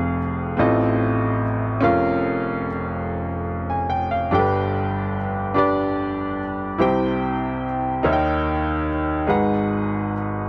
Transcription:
Already playing: F1 F2 C4 F4 G#4 F5
0.57 A1 A2 C4 F4 A4 D#5
1.81 F1 F2 C#4 F4 A#4 F5
3.70 G#5
3.90 G5
4.11 F5
4.31 G1 G2 D4 G4 A4 G5
4.39 B4
5.54 D4 G4 B4 D5
6.78 C2 C3 E4 G4 C5 G5
8.03 D#2 D#3 D#4 A#4 C#5 E5
8.13 G5
9.27 G#1 G#2 D#4 G#4 B4 F#5

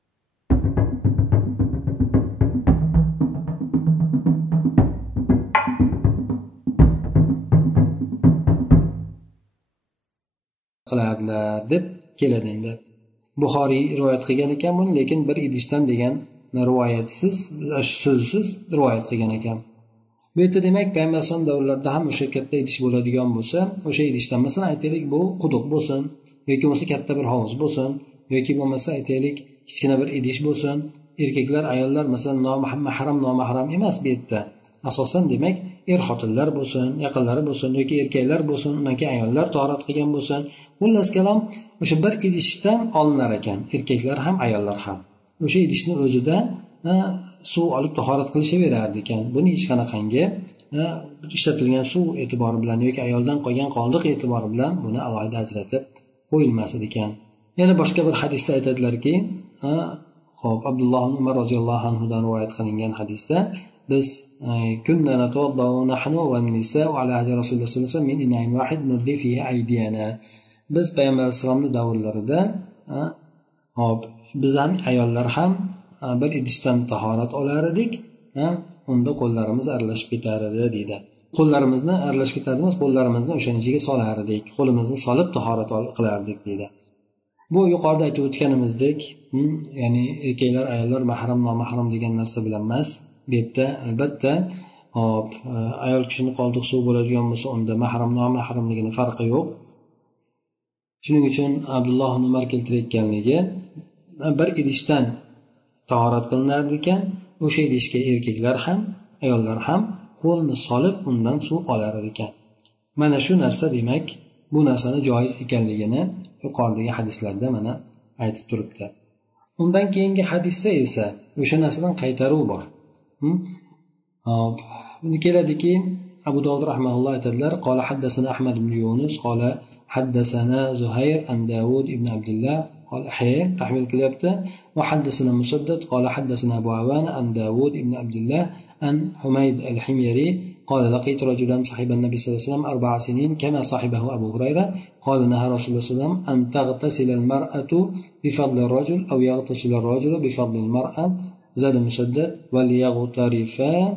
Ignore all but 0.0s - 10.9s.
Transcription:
0.50 taiko, taiko low-mid, taiko high
0.64 taiko low-mid
0.77 taiko low-mid
0.92 taiko high
1.05 taiko low-mid, taiko high
1.18 taiko low-mid
1.32 taiko low-mid
1.46 taiko high
1.59 taiko low-mid, taiko high
1.73 taiko low-mid
1.87 taiko low-mid
2.00 taiko low-mid, taiko high
2.14 taiko low-mid, taiko high
2.41 taiko low-mid
2.54 taiko high
2.67 taiko, taiko mid, taiko high
2.81 taiko mid
2.94 taiko, taiko mid
3.21 taiko mid, taiko high
3.34 taiko mid
3.47 taiko mid
3.61 taiko high
3.74 taiko mid, taiko high
3.87 taiko mid
4.00 taiko mid
4.13 taiko mid, taiko high
4.26 taiko mid, taiko high
4.52 taiko mid
4.65 taiko high
4.78 taiko, taiko low-mid, taiko high
5.16 taiko low-mid, taiko high
5.29 taiko low-mid, taiko high
5.55 taiko rim
5.67 taiko high
5.80 taiko low-mid, taiko high
5.92 taiko low-mid
6.04 taiko low-mid
6.17 taiko high
6.30 taiko high
6.67 taiko high
6.79 taiko, taiko low-mid, taiko mid, taiko high
7.04 taiko
7.16 taiko low-mid, taiko mid, taiko high
7.29 taiko high
7.52 taiko low-mid, taiko mid
7.65 taiko high
7.76 taiko low-mid, taiko mid, taiko high
8.01 taiko high
8.13 taiko high
8.24 taiko low-mid, taiko mid, taiko high
8.47 taiko low-mid, taiko mid
8.60 taiko high
8.71 taiko, taiko low-mid, taiko mid, taiko high

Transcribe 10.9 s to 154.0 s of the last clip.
qilardilar deb keladi endi. Buxoriy rivoyat qilgan ekan buni lekin bir idishdan degan rivoyatsiz so'zsiz rivoyat qilgan ekan. Bu yerda demak payg'ambar alayhisalom davrlarida ham o'sha katta idish bo'ladigan bo'lsa o'sha idishdan masalan aytaylik bu quduq bo'lsin yoki bo'lmasa katta bir hovuz bo'lsin yoki bo'lmasa aytaylik kichkina bir idish bo'lsin erkaklar ayollar masalan nomahram nomahram emas bu yerda. Asosan demak er xotinlar bo'lsin yaqinlari bo'lsin yoki erkaklar bo'lsin undan keyin ayollar torat qilgan bo'lsin xullas kalom o'sha bir idishdan olinar ekan. Erkaklar ham ayollar ham. O'sha idishni o'zida suv olib tahorat qilishaverardi ekan. Buni hech qanaqangi ishlatilgan suv e'tibori bilan yoki ayoldan qolgan qoldiq e'tibori bilan buni alohida ajratib qo'yilmas ekan. Yana boshqa bir hadisda aytadilarki ho'p abdulloh umar roziyallohu anhudan rivoyat qilingan hadisda biz كنا نتوضأ نحن والنساء على عهد رسول الله صلى الله عليه وسلم من إناء واحد ندلي فيه أيدينا biz payg'ambar alayhissalomni davrlarida hop biz ham ayollar ham bir idishdan tahorat olar edik unda qo'llarimiz aralashib ketar edi deydi qo'llarimizni aralashib ketardi emas qo'llarimizni o'shani ichiga solar edik qo'limizni solib tahorat qilardik deydi bu yuqorida aytib o'tganimizdek ya'ni erkaklar ayollar mahram nomahram degan narsa bilan emas Bu yerda albatta hop ayol kishini qoldiqsuv bo'ladigan bo'lsa unda mahram nomahramligini farqi yo'q. Shuning uchun abdulloh umar keltirayotganligi bir idishdan tahorat qilinar ekan. O'sha idishga erkaklar ham ayollar ham qo'lni solib undan suv olar ekan. Mana shu narsa demak bu narsani joiz ekanligini yuqoridagi hadislarda mana aytib turibdi. Undan keyingi hadisda esa o'sha narsadan qaytaruv bor. Keladiki abu dovud rahmaulloh aytadilar qola haddasana ahmad ibn yunus qola زهير عن داود بن عبد الله قال أحيي تحويل كليبته وحدثنا مسدد قال حدثنا أبو عوان عن داود بن عبد الله عن حميد الحميري قال لقيت رجلا صاحب النبي صلى الله عليه وسلم أربع سنين كما صاحبه أبو هريرة قال نهى رسول الله صلى الله عليه وسلم أن تغتسل المرأة بفضل الرجل أو يغتسل الرجل بفضل المرأة. زاد مسدد وليغترفا